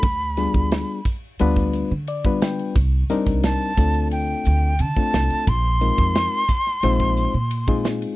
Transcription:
<<
  \new Staff \with { instrumentName = "Flute" } { \time 4/4 \key g \phrygian \tempo 4 = 88 b''4. r2 r8 | r4 a''4 g''4 a''4 | c'''2.~ c'''8 r8 | }
  \new Staff \with { instrumentName = "Reed electric piano" } { \time 4/4 \key g \phrygian << { r2. d''8 g''8 | r1 | r1 | } \\ { r8 <g b d' f' aes'>4 r8 <g b d' f' b'>8. r8 <g b d' f' b'>8. | r8 <g c' d' ees' bes'>4 <a c' d' f' a'>4. r16 <a c' d' f' a'>8. | r8 <aes c' ees' f' bes'>4 r8 <aes c' ees' f' c''>8. r8 <aes c' ees' f' aes'>8. | } >> }
  \new Staff \with { instrumentName = "Upright bass" } { \clef bass \time 4/4 \key g \phrygian d,8. d,8 r8. d,8. d4~ d16 | c,8 r16 c,8 r16 d,4 d,8 d16 r16 c,16 r16 | bes,,8. f,8 r8. bes,,8. bes,4~ bes,16 | }
  \new DrumStaff \with { instrumentName = "Drums" } \drummode { \time 4/4 <bd cymr>8 <hhp cymr sn>16 bd16 <cymr sn>8 <hhp bd cymr>8 cymr16 bd16 <hhp cymr>8 cymr16 bd16 <hhp cymr sn>16 cymr16 | <bd cymr>8 <hhp cymr sn>16 <bd cymr>16 <cymr sn>8 <hhp bd cymr>16 cymr16 cymr8 <hhp cymr>8 cymr16 bd16 <hhp cymr sn>16 cymr16 | <bd cymr>8 <hhp cymr>16 bd16 <cymr sn>8 <hhp bd cymr sn>16 sn16 cymr16 bd16 <hhp cymr>8 cymr16 bd16 <hhp cymr sn>16 cymr16 | }
>>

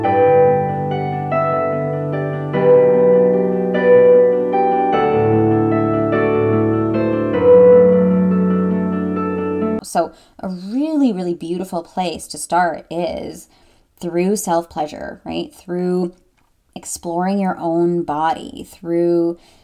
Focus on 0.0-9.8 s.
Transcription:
<<
  \new Staff \with { instrumentName = "Harp" } { \time 6/8 \key g \major \tempo 4. = 49 << { g''4 fis''8 e''4 d''8 | b'4. d''4 g''8 | fis''4 e''8 d''4 c''8 | b'2. | } \\ { <b' d''>2. | <d' g'>4. <g' b'>4. | <a' d''>4. <fis' a'>4.~ | <fis' a'>2. | } >> }
  \new Staff \with { instrumentName = "Harp" } { \time 6/8 \key g \major <g, d'>16 d16 b16 d'16 g'16 d'16 b16 d16 b16 d'16 g'16 d'16 | b,,16 b,16 b16 d'16 g'16 d'16 b16 b,16 b16 d'16 g'16 d'16 | d,16 a,16 a16 d'16 a16 d'16 a16 a,16 a16 d'16 a16 d'16 | fis,16 fis16 a16 d'16 a16 a'16 d'16 a16 d'16 a'16 d'16 a16 | }
>>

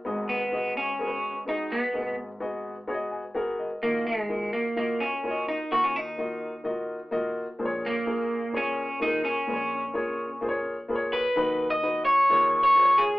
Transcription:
<<
  \new Staff \with { instrumentName = "Grand piano" } { \time 4/4 \key ees \minor \tempo 4 = 127 <ces' ges' aes' ees''>8 r8 <ces' ges' aes' ees''>8 r8 <ces' ges' aes' bes' ces''>8 r8 <ces' ges' aes' ees''>8 r8 | <bes ces' ges' aes' ees''>8 r8 <ces' ges' aes' ees''>8 r8 <ces' ges' aes' des'' ees''>8 aes''8 <ces' ges' aes' bes' ges''>8 ees''8 | <bes f' ges' ees''>8 r8 <bes f' ges' ees''>8 r8 <bes f' ges' ees''>8 r8 <bes f' ges' des'' ees''>8 r8 | <bes f' ges' bes'>8 r8 <bes f' ges' ees''>8 r8 <bes f' ges' ees''>8 r8 <bes f' ges' ees''>8 r8 |
<bes f' aes' c'' des''>8 r8 <bes f' aes' bes'>8 r8 <bes f' aes' des''>8 r8 <bes f' aes' a' bes'>8 r8 | <bes f' aes' ces'' des''>8 r8 <bes f' aes' des''>8 r8 <bes f' aes' c'' des''>8 r8 <bes f' aes' ces'' des''>8 r8 | <dis' fis' b'>8 r8 <dis' fis' b'>8 r8 <f' aes' des''>8 r8 <f' aes' c'' des''>8 r8 | }
  \new Staff \with { instrumentName = "Grand piano" } { \clef bass \time 4/4 \key ees \minor <aes,, aes,>1 | <aes,, aes,>1 | <ees, ees>1 | <ees, ees>1 |
<bes,, bes,>1 | <bes,, bes,>1 | <dis, dis>2 <ees, ees>2 | }
  \new Staff \with { instrumentName = "Clean electric guitar" } { \time 4/4 \key ees \minor r8 ces'4 des'4. ees'8 ces'8~ | ces'8 r2. r8 | bes8 aes4 bes8 bes8 des'4 ees'8 | ges'16 des'16 ees'2. r8 |
r8 bes4. des'4 ees'8 des'8~ | des'2~ des'8 r4 ces''8~ | ces''8. dis''8. des''4~ des''16 des''8. aes'8 | }
>>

